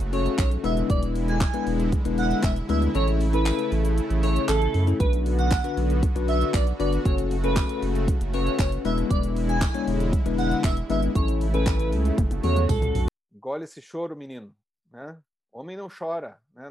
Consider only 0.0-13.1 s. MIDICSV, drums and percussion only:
0, 0, Header, 1, 2, 480
1, 0, Start_track
1, 0, Tempo, 512821
1, 841, Time_signature, 4, 2, 24, 8
1, 12247, End_track
2, 0, Start_track
2, 0, Title_t, "Drums"
2, 1, Note_on_c, 9, 42, 56
2, 1, Note_on_c, 9, 82, 58
2, 95, Note_off_c, 9, 42, 0
2, 95, Note_off_c, 9, 82, 0
2, 120, Note_on_c, 9, 46, 72
2, 120, Note_on_c, 9, 82, 53
2, 214, Note_off_c, 9, 46, 0
2, 214, Note_off_c, 9, 82, 0
2, 242, Note_on_c, 9, 42, 51
2, 242, Note_on_c, 9, 82, 67
2, 336, Note_off_c, 9, 42, 0
2, 336, Note_off_c, 9, 82, 0
2, 360, Note_on_c, 9, 36, 117
2, 360, Note_on_c, 9, 54, 88
2, 361, Note_on_c, 9, 39, 112
2, 362, Note_on_c, 9, 42, 79
2, 362, Note_on_c, 9, 82, 79
2, 453, Note_off_c, 9, 36, 0
2, 454, Note_off_c, 9, 39, 0
2, 454, Note_off_c, 9, 54, 0
2, 456, Note_off_c, 9, 42, 0
2, 456, Note_off_c, 9, 82, 0
2, 481, Note_on_c, 9, 42, 51
2, 481, Note_on_c, 9, 82, 52
2, 575, Note_off_c, 9, 42, 0
2, 575, Note_off_c, 9, 82, 0
2, 600, Note_on_c, 9, 46, 73
2, 600, Note_on_c, 9, 82, 52
2, 693, Note_off_c, 9, 46, 0
2, 693, Note_off_c, 9, 82, 0
2, 720, Note_on_c, 9, 42, 54
2, 720, Note_on_c, 9, 82, 78
2, 814, Note_off_c, 9, 42, 0
2, 814, Note_off_c, 9, 82, 0
2, 839, Note_on_c, 9, 42, 78
2, 839, Note_on_c, 9, 82, 77
2, 841, Note_on_c, 9, 36, 110
2, 933, Note_off_c, 9, 42, 0
2, 933, Note_off_c, 9, 82, 0
2, 934, Note_off_c, 9, 36, 0
2, 960, Note_on_c, 9, 42, 58
2, 960, Note_on_c, 9, 82, 57
2, 1054, Note_off_c, 9, 42, 0
2, 1054, Note_off_c, 9, 82, 0
2, 1081, Note_on_c, 9, 46, 74
2, 1081, Note_on_c, 9, 82, 54
2, 1174, Note_off_c, 9, 46, 0
2, 1174, Note_off_c, 9, 82, 0
2, 1200, Note_on_c, 9, 42, 53
2, 1200, Note_on_c, 9, 82, 72
2, 1294, Note_off_c, 9, 42, 0
2, 1294, Note_off_c, 9, 82, 0
2, 1317, Note_on_c, 9, 42, 67
2, 1317, Note_on_c, 9, 82, 70
2, 1319, Note_on_c, 9, 36, 121
2, 1319, Note_on_c, 9, 39, 113
2, 1322, Note_on_c, 9, 54, 79
2, 1410, Note_off_c, 9, 42, 0
2, 1410, Note_off_c, 9, 82, 0
2, 1413, Note_off_c, 9, 36, 0
2, 1413, Note_off_c, 9, 39, 0
2, 1415, Note_off_c, 9, 54, 0
2, 1438, Note_on_c, 9, 42, 63
2, 1438, Note_on_c, 9, 82, 61
2, 1531, Note_off_c, 9, 42, 0
2, 1531, Note_off_c, 9, 82, 0
2, 1560, Note_on_c, 9, 46, 71
2, 1560, Note_on_c, 9, 82, 50
2, 1654, Note_off_c, 9, 46, 0
2, 1654, Note_off_c, 9, 82, 0
2, 1681, Note_on_c, 9, 42, 59
2, 1681, Note_on_c, 9, 82, 84
2, 1774, Note_off_c, 9, 42, 0
2, 1774, Note_off_c, 9, 82, 0
2, 1800, Note_on_c, 9, 36, 104
2, 1801, Note_on_c, 9, 42, 75
2, 1801, Note_on_c, 9, 82, 72
2, 1894, Note_off_c, 9, 36, 0
2, 1895, Note_off_c, 9, 42, 0
2, 1895, Note_off_c, 9, 82, 0
2, 1920, Note_on_c, 9, 42, 57
2, 1920, Note_on_c, 9, 82, 56
2, 2014, Note_off_c, 9, 42, 0
2, 2014, Note_off_c, 9, 82, 0
2, 2039, Note_on_c, 9, 46, 71
2, 2039, Note_on_c, 9, 82, 53
2, 2132, Note_off_c, 9, 46, 0
2, 2132, Note_off_c, 9, 82, 0
2, 2160, Note_on_c, 9, 42, 49
2, 2160, Note_on_c, 9, 82, 68
2, 2254, Note_off_c, 9, 42, 0
2, 2254, Note_off_c, 9, 82, 0
2, 2278, Note_on_c, 9, 36, 120
2, 2278, Note_on_c, 9, 39, 115
2, 2279, Note_on_c, 9, 42, 81
2, 2279, Note_on_c, 9, 82, 78
2, 2280, Note_on_c, 9, 54, 85
2, 2371, Note_off_c, 9, 39, 0
2, 2372, Note_off_c, 9, 36, 0
2, 2373, Note_off_c, 9, 42, 0
2, 2373, Note_off_c, 9, 82, 0
2, 2374, Note_off_c, 9, 54, 0
2, 2399, Note_on_c, 9, 42, 51
2, 2399, Note_on_c, 9, 82, 52
2, 2493, Note_off_c, 9, 42, 0
2, 2493, Note_off_c, 9, 82, 0
2, 2519, Note_on_c, 9, 46, 73
2, 2519, Note_on_c, 9, 82, 54
2, 2612, Note_off_c, 9, 46, 0
2, 2612, Note_off_c, 9, 82, 0
2, 2639, Note_on_c, 9, 42, 57
2, 2639, Note_on_c, 9, 82, 77
2, 2733, Note_off_c, 9, 42, 0
2, 2733, Note_off_c, 9, 82, 0
2, 2759, Note_on_c, 9, 42, 72
2, 2759, Note_on_c, 9, 82, 76
2, 2853, Note_off_c, 9, 42, 0
2, 2853, Note_off_c, 9, 82, 0
2, 2880, Note_on_c, 9, 42, 57
2, 2880, Note_on_c, 9, 82, 61
2, 2973, Note_off_c, 9, 42, 0
2, 2973, Note_off_c, 9, 82, 0
2, 3000, Note_on_c, 9, 46, 74
2, 3000, Note_on_c, 9, 82, 57
2, 3094, Note_off_c, 9, 46, 0
2, 3094, Note_off_c, 9, 82, 0
2, 3119, Note_on_c, 9, 42, 50
2, 3119, Note_on_c, 9, 82, 72
2, 3213, Note_off_c, 9, 42, 0
2, 3213, Note_off_c, 9, 82, 0
2, 3237, Note_on_c, 9, 42, 71
2, 3237, Note_on_c, 9, 82, 71
2, 3239, Note_on_c, 9, 54, 79
2, 3240, Note_on_c, 9, 39, 114
2, 3330, Note_off_c, 9, 42, 0
2, 3330, Note_off_c, 9, 82, 0
2, 3333, Note_off_c, 9, 39, 0
2, 3333, Note_off_c, 9, 54, 0
2, 3358, Note_on_c, 9, 42, 62
2, 3358, Note_on_c, 9, 82, 63
2, 3451, Note_off_c, 9, 42, 0
2, 3451, Note_off_c, 9, 82, 0
2, 3481, Note_on_c, 9, 46, 72
2, 3481, Note_on_c, 9, 82, 53
2, 3574, Note_off_c, 9, 46, 0
2, 3574, Note_off_c, 9, 82, 0
2, 3601, Note_on_c, 9, 42, 60
2, 3601, Note_on_c, 9, 82, 86
2, 3694, Note_off_c, 9, 42, 0
2, 3694, Note_off_c, 9, 82, 0
2, 3722, Note_on_c, 9, 42, 74
2, 3722, Note_on_c, 9, 82, 77
2, 3816, Note_off_c, 9, 42, 0
2, 3816, Note_off_c, 9, 82, 0
2, 3842, Note_on_c, 9, 42, 57
2, 3842, Note_on_c, 9, 82, 56
2, 3936, Note_off_c, 9, 42, 0
2, 3936, Note_off_c, 9, 82, 0
2, 3960, Note_on_c, 9, 46, 75
2, 3960, Note_on_c, 9, 82, 52
2, 4053, Note_off_c, 9, 46, 0
2, 4053, Note_off_c, 9, 82, 0
2, 4082, Note_on_c, 9, 42, 49
2, 4082, Note_on_c, 9, 82, 67
2, 4176, Note_off_c, 9, 42, 0
2, 4176, Note_off_c, 9, 82, 0
2, 4200, Note_on_c, 9, 39, 121
2, 4201, Note_on_c, 9, 42, 81
2, 4201, Note_on_c, 9, 54, 92
2, 4201, Note_on_c, 9, 82, 85
2, 4293, Note_off_c, 9, 39, 0
2, 4295, Note_off_c, 9, 42, 0
2, 4295, Note_off_c, 9, 54, 0
2, 4295, Note_off_c, 9, 82, 0
2, 4321, Note_on_c, 9, 42, 52
2, 4321, Note_on_c, 9, 82, 51
2, 4415, Note_off_c, 9, 42, 0
2, 4415, Note_off_c, 9, 82, 0
2, 4439, Note_on_c, 9, 46, 72
2, 4439, Note_on_c, 9, 82, 53
2, 4533, Note_off_c, 9, 46, 0
2, 4533, Note_off_c, 9, 82, 0
2, 4561, Note_on_c, 9, 42, 56
2, 4561, Note_on_c, 9, 82, 78
2, 4654, Note_off_c, 9, 42, 0
2, 4654, Note_off_c, 9, 82, 0
2, 4680, Note_on_c, 9, 42, 75
2, 4680, Note_on_c, 9, 82, 75
2, 4681, Note_on_c, 9, 36, 112
2, 4774, Note_off_c, 9, 42, 0
2, 4774, Note_off_c, 9, 82, 0
2, 4775, Note_off_c, 9, 36, 0
2, 4803, Note_on_c, 9, 42, 58
2, 4803, Note_on_c, 9, 82, 59
2, 4897, Note_off_c, 9, 42, 0
2, 4897, Note_off_c, 9, 82, 0
2, 4923, Note_on_c, 9, 46, 76
2, 4923, Note_on_c, 9, 82, 56
2, 5016, Note_off_c, 9, 46, 0
2, 5016, Note_off_c, 9, 82, 0
2, 5042, Note_on_c, 9, 42, 52
2, 5042, Note_on_c, 9, 82, 70
2, 5136, Note_off_c, 9, 42, 0
2, 5136, Note_off_c, 9, 82, 0
2, 5159, Note_on_c, 9, 42, 68
2, 5159, Note_on_c, 9, 82, 69
2, 5161, Note_on_c, 9, 36, 117
2, 5162, Note_on_c, 9, 39, 117
2, 5162, Note_on_c, 9, 54, 79
2, 5253, Note_off_c, 9, 42, 0
2, 5253, Note_off_c, 9, 82, 0
2, 5254, Note_off_c, 9, 36, 0
2, 5255, Note_off_c, 9, 39, 0
2, 5256, Note_off_c, 9, 54, 0
2, 5281, Note_on_c, 9, 42, 61
2, 5281, Note_on_c, 9, 82, 60
2, 5375, Note_off_c, 9, 42, 0
2, 5375, Note_off_c, 9, 82, 0
2, 5404, Note_on_c, 9, 46, 74
2, 5404, Note_on_c, 9, 82, 52
2, 5497, Note_off_c, 9, 46, 0
2, 5497, Note_off_c, 9, 82, 0
2, 5523, Note_on_c, 9, 42, 61
2, 5523, Note_on_c, 9, 82, 82
2, 5616, Note_off_c, 9, 42, 0
2, 5616, Note_off_c, 9, 82, 0
2, 5642, Note_on_c, 9, 36, 108
2, 5642, Note_on_c, 9, 42, 74
2, 5642, Note_on_c, 9, 82, 73
2, 5735, Note_off_c, 9, 36, 0
2, 5736, Note_off_c, 9, 42, 0
2, 5736, Note_off_c, 9, 82, 0
2, 5764, Note_on_c, 9, 42, 58
2, 5764, Note_on_c, 9, 82, 55
2, 5857, Note_off_c, 9, 42, 0
2, 5857, Note_off_c, 9, 82, 0
2, 5879, Note_on_c, 9, 46, 73
2, 5879, Note_on_c, 9, 82, 52
2, 5973, Note_off_c, 9, 46, 0
2, 5973, Note_off_c, 9, 82, 0
2, 6002, Note_on_c, 9, 42, 48
2, 6002, Note_on_c, 9, 82, 70
2, 6095, Note_off_c, 9, 42, 0
2, 6095, Note_off_c, 9, 82, 0
2, 6121, Note_on_c, 9, 36, 117
2, 6121, Note_on_c, 9, 39, 111
2, 6122, Note_on_c, 9, 54, 91
2, 6123, Note_on_c, 9, 42, 82
2, 6123, Note_on_c, 9, 82, 80
2, 6214, Note_off_c, 9, 36, 0
2, 6215, Note_off_c, 9, 39, 0
2, 6215, Note_off_c, 9, 54, 0
2, 6216, Note_off_c, 9, 42, 0
2, 6216, Note_off_c, 9, 82, 0
2, 6242, Note_on_c, 9, 42, 50
2, 6242, Note_on_c, 9, 82, 54
2, 6336, Note_off_c, 9, 42, 0
2, 6336, Note_off_c, 9, 82, 0
2, 6362, Note_on_c, 9, 46, 74
2, 6362, Note_on_c, 9, 82, 53
2, 6456, Note_off_c, 9, 46, 0
2, 6456, Note_off_c, 9, 82, 0
2, 6482, Note_on_c, 9, 42, 56
2, 6482, Note_on_c, 9, 82, 77
2, 6576, Note_off_c, 9, 42, 0
2, 6576, Note_off_c, 9, 82, 0
2, 6602, Note_on_c, 9, 42, 79
2, 6602, Note_on_c, 9, 82, 73
2, 6603, Note_on_c, 9, 36, 115
2, 6696, Note_off_c, 9, 36, 0
2, 6696, Note_off_c, 9, 42, 0
2, 6696, Note_off_c, 9, 82, 0
2, 6723, Note_on_c, 9, 42, 59
2, 6723, Note_on_c, 9, 82, 57
2, 6817, Note_off_c, 9, 42, 0
2, 6817, Note_off_c, 9, 82, 0
2, 6842, Note_on_c, 9, 46, 76
2, 6842, Note_on_c, 9, 82, 53
2, 6936, Note_off_c, 9, 46, 0
2, 6936, Note_off_c, 9, 82, 0
2, 6961, Note_on_c, 9, 42, 53
2, 6961, Note_on_c, 9, 82, 72
2, 7054, Note_off_c, 9, 42, 0
2, 7054, Note_off_c, 9, 82, 0
2, 7079, Note_on_c, 9, 42, 71
2, 7079, Note_on_c, 9, 82, 68
2, 7081, Note_on_c, 9, 36, 117
2, 7081, Note_on_c, 9, 39, 115
2, 7082, Note_on_c, 9, 54, 75
2, 7172, Note_off_c, 9, 42, 0
2, 7172, Note_off_c, 9, 82, 0
2, 7175, Note_off_c, 9, 36, 0
2, 7175, Note_off_c, 9, 39, 0
2, 7176, Note_off_c, 9, 54, 0
2, 7201, Note_on_c, 9, 42, 65
2, 7201, Note_on_c, 9, 82, 60
2, 7295, Note_off_c, 9, 42, 0
2, 7295, Note_off_c, 9, 82, 0
2, 7324, Note_on_c, 9, 46, 70
2, 7324, Note_on_c, 9, 82, 52
2, 7418, Note_off_c, 9, 46, 0
2, 7418, Note_off_c, 9, 82, 0
2, 7444, Note_on_c, 9, 42, 60
2, 7444, Note_on_c, 9, 82, 84
2, 7538, Note_off_c, 9, 42, 0
2, 7538, Note_off_c, 9, 82, 0
2, 7562, Note_on_c, 9, 36, 110
2, 7564, Note_on_c, 9, 42, 74
2, 7564, Note_on_c, 9, 82, 77
2, 7656, Note_off_c, 9, 36, 0
2, 7657, Note_off_c, 9, 42, 0
2, 7657, Note_off_c, 9, 82, 0
2, 7684, Note_on_c, 9, 42, 57
2, 7684, Note_on_c, 9, 82, 57
2, 7778, Note_off_c, 9, 42, 0
2, 7778, Note_off_c, 9, 82, 0
2, 7801, Note_on_c, 9, 46, 72
2, 7801, Note_on_c, 9, 82, 53
2, 7895, Note_off_c, 9, 46, 0
2, 7895, Note_off_c, 9, 82, 0
2, 7924, Note_on_c, 9, 42, 49
2, 7924, Note_on_c, 9, 82, 66
2, 8017, Note_off_c, 9, 42, 0
2, 8017, Note_off_c, 9, 82, 0
2, 8041, Note_on_c, 9, 36, 114
2, 8041, Note_on_c, 9, 54, 88
2, 8044, Note_on_c, 9, 39, 119
2, 8045, Note_on_c, 9, 42, 81
2, 8045, Note_on_c, 9, 82, 82
2, 8135, Note_off_c, 9, 36, 0
2, 8135, Note_off_c, 9, 54, 0
2, 8137, Note_off_c, 9, 39, 0
2, 8139, Note_off_c, 9, 42, 0
2, 8139, Note_off_c, 9, 82, 0
2, 8164, Note_on_c, 9, 42, 54
2, 8164, Note_on_c, 9, 82, 53
2, 8258, Note_off_c, 9, 42, 0
2, 8258, Note_off_c, 9, 82, 0
2, 8282, Note_on_c, 9, 46, 72
2, 8282, Note_on_c, 9, 82, 53
2, 8376, Note_off_c, 9, 46, 0
2, 8376, Note_off_c, 9, 82, 0
2, 8403, Note_on_c, 9, 42, 57
2, 8403, Note_on_c, 9, 82, 77
2, 8497, Note_off_c, 9, 42, 0
2, 8497, Note_off_c, 9, 82, 0
2, 8522, Note_on_c, 9, 36, 108
2, 8523, Note_on_c, 9, 42, 79
2, 8523, Note_on_c, 9, 82, 77
2, 8615, Note_off_c, 9, 36, 0
2, 8616, Note_off_c, 9, 42, 0
2, 8616, Note_off_c, 9, 82, 0
2, 8643, Note_on_c, 9, 42, 57
2, 8643, Note_on_c, 9, 82, 60
2, 8737, Note_off_c, 9, 42, 0
2, 8737, Note_off_c, 9, 82, 0
2, 8765, Note_on_c, 9, 46, 77
2, 8765, Note_on_c, 9, 82, 54
2, 8858, Note_off_c, 9, 46, 0
2, 8858, Note_off_c, 9, 82, 0
2, 8884, Note_on_c, 9, 42, 52
2, 8884, Note_on_c, 9, 82, 75
2, 8977, Note_off_c, 9, 42, 0
2, 8977, Note_off_c, 9, 82, 0
2, 8999, Note_on_c, 9, 42, 70
2, 8999, Note_on_c, 9, 54, 81
2, 8999, Note_on_c, 9, 82, 68
2, 9000, Note_on_c, 9, 36, 118
2, 9002, Note_on_c, 9, 39, 119
2, 9092, Note_off_c, 9, 54, 0
2, 9093, Note_off_c, 9, 42, 0
2, 9093, Note_off_c, 9, 82, 0
2, 9094, Note_off_c, 9, 36, 0
2, 9095, Note_off_c, 9, 39, 0
2, 9121, Note_on_c, 9, 42, 63
2, 9121, Note_on_c, 9, 82, 61
2, 9214, Note_off_c, 9, 42, 0
2, 9214, Note_off_c, 9, 82, 0
2, 9243, Note_on_c, 9, 46, 75
2, 9243, Note_on_c, 9, 82, 52
2, 9337, Note_off_c, 9, 46, 0
2, 9337, Note_off_c, 9, 82, 0
2, 9363, Note_on_c, 9, 42, 61
2, 9363, Note_on_c, 9, 82, 83
2, 9456, Note_off_c, 9, 42, 0
2, 9456, Note_off_c, 9, 82, 0
2, 9480, Note_on_c, 9, 36, 107
2, 9482, Note_on_c, 9, 42, 75
2, 9482, Note_on_c, 9, 82, 73
2, 9574, Note_off_c, 9, 36, 0
2, 9576, Note_off_c, 9, 42, 0
2, 9576, Note_off_c, 9, 82, 0
2, 9601, Note_on_c, 9, 42, 56
2, 9601, Note_on_c, 9, 82, 56
2, 9695, Note_off_c, 9, 42, 0
2, 9695, Note_off_c, 9, 82, 0
2, 9719, Note_on_c, 9, 46, 69
2, 9719, Note_on_c, 9, 82, 52
2, 9813, Note_off_c, 9, 46, 0
2, 9813, Note_off_c, 9, 82, 0
2, 9840, Note_on_c, 9, 42, 50
2, 9840, Note_on_c, 9, 82, 66
2, 9934, Note_off_c, 9, 42, 0
2, 9934, Note_off_c, 9, 82, 0
2, 9958, Note_on_c, 9, 36, 117
2, 9959, Note_on_c, 9, 39, 112
2, 9959, Note_on_c, 9, 54, 88
2, 9960, Note_on_c, 9, 42, 84
2, 9960, Note_on_c, 9, 82, 85
2, 10052, Note_off_c, 9, 36, 0
2, 10052, Note_off_c, 9, 39, 0
2, 10053, Note_off_c, 9, 54, 0
2, 10054, Note_off_c, 9, 42, 0
2, 10054, Note_off_c, 9, 82, 0
2, 10079, Note_on_c, 9, 42, 52
2, 10079, Note_on_c, 9, 82, 53
2, 10173, Note_off_c, 9, 42, 0
2, 10173, Note_off_c, 9, 82, 0
2, 10199, Note_on_c, 9, 46, 74
2, 10199, Note_on_c, 9, 82, 56
2, 10293, Note_off_c, 9, 46, 0
2, 10293, Note_off_c, 9, 82, 0
2, 10320, Note_on_c, 9, 42, 57
2, 10320, Note_on_c, 9, 82, 78
2, 10413, Note_off_c, 9, 42, 0
2, 10413, Note_off_c, 9, 82, 0
2, 10440, Note_on_c, 9, 36, 110
2, 10440, Note_on_c, 9, 42, 72
2, 10440, Note_on_c, 9, 82, 77
2, 10534, Note_off_c, 9, 36, 0
2, 10534, Note_off_c, 9, 42, 0
2, 10534, Note_off_c, 9, 82, 0
2, 10561, Note_on_c, 9, 42, 55
2, 10561, Note_on_c, 9, 82, 58
2, 10654, Note_off_c, 9, 42, 0
2, 10654, Note_off_c, 9, 82, 0
2, 10681, Note_on_c, 9, 46, 76
2, 10681, Note_on_c, 9, 82, 53
2, 10774, Note_off_c, 9, 46, 0
2, 10774, Note_off_c, 9, 82, 0
2, 10801, Note_on_c, 9, 42, 52
2, 10801, Note_on_c, 9, 82, 73
2, 10894, Note_off_c, 9, 42, 0
2, 10894, Note_off_c, 9, 82, 0
2, 10918, Note_on_c, 9, 42, 68
2, 10918, Note_on_c, 9, 82, 69
2, 10919, Note_on_c, 9, 54, 81
2, 10920, Note_on_c, 9, 36, 119
2, 10921, Note_on_c, 9, 39, 117
2, 11012, Note_off_c, 9, 42, 0
2, 11012, Note_off_c, 9, 82, 0
2, 11013, Note_off_c, 9, 36, 0
2, 11013, Note_off_c, 9, 54, 0
2, 11014, Note_off_c, 9, 39, 0
2, 11040, Note_on_c, 9, 42, 63
2, 11040, Note_on_c, 9, 82, 61
2, 11134, Note_off_c, 9, 42, 0
2, 11134, Note_off_c, 9, 82, 0
2, 11162, Note_on_c, 9, 46, 71
2, 11162, Note_on_c, 9, 82, 54
2, 11255, Note_off_c, 9, 46, 0
2, 11255, Note_off_c, 9, 82, 0
2, 11281, Note_on_c, 9, 42, 63
2, 11281, Note_on_c, 9, 82, 84
2, 11375, Note_off_c, 9, 42, 0
2, 11375, Note_off_c, 9, 82, 0
2, 11400, Note_on_c, 9, 36, 113
2, 11400, Note_on_c, 9, 48, 61
2, 11401, Note_on_c, 9, 42, 76
2, 11401, Note_on_c, 9, 82, 74
2, 11493, Note_off_c, 9, 48, 0
2, 11494, Note_off_c, 9, 36, 0
2, 11495, Note_off_c, 9, 42, 0
2, 11495, Note_off_c, 9, 82, 0
2, 11521, Note_on_c, 9, 48, 57
2, 11522, Note_on_c, 9, 42, 59
2, 11522, Note_on_c, 9, 82, 56
2, 11615, Note_off_c, 9, 42, 0
2, 11615, Note_off_c, 9, 48, 0
2, 11615, Note_off_c, 9, 82, 0
2, 11639, Note_on_c, 9, 46, 73
2, 11639, Note_on_c, 9, 82, 52
2, 11641, Note_on_c, 9, 47, 76
2, 11732, Note_off_c, 9, 46, 0
2, 11732, Note_off_c, 9, 82, 0
2, 11734, Note_off_c, 9, 47, 0
2, 11759, Note_on_c, 9, 47, 76
2, 11760, Note_on_c, 9, 42, 50
2, 11760, Note_on_c, 9, 82, 66
2, 11853, Note_off_c, 9, 42, 0
2, 11853, Note_off_c, 9, 47, 0
2, 11853, Note_off_c, 9, 82, 0
2, 11879, Note_on_c, 9, 36, 117
2, 11879, Note_on_c, 9, 54, 86
2, 11880, Note_on_c, 9, 45, 93
2, 11881, Note_on_c, 9, 42, 82
2, 11881, Note_on_c, 9, 82, 79
2, 11973, Note_off_c, 9, 36, 0
2, 11973, Note_off_c, 9, 45, 0
2, 11973, Note_off_c, 9, 54, 0
2, 11975, Note_off_c, 9, 42, 0
2, 11975, Note_off_c, 9, 82, 0
2, 12001, Note_on_c, 9, 42, 50
2, 12001, Note_on_c, 9, 45, 87
2, 12001, Note_on_c, 9, 82, 52
2, 12095, Note_off_c, 9, 42, 0
2, 12095, Note_off_c, 9, 45, 0
2, 12095, Note_off_c, 9, 82, 0
2, 12122, Note_on_c, 9, 43, 112
2, 12122, Note_on_c, 9, 46, 74
2, 12122, Note_on_c, 9, 82, 55
2, 12215, Note_off_c, 9, 43, 0
2, 12215, Note_off_c, 9, 46, 0
2, 12215, Note_off_c, 9, 82, 0
2, 12247, End_track
0, 0, End_of_file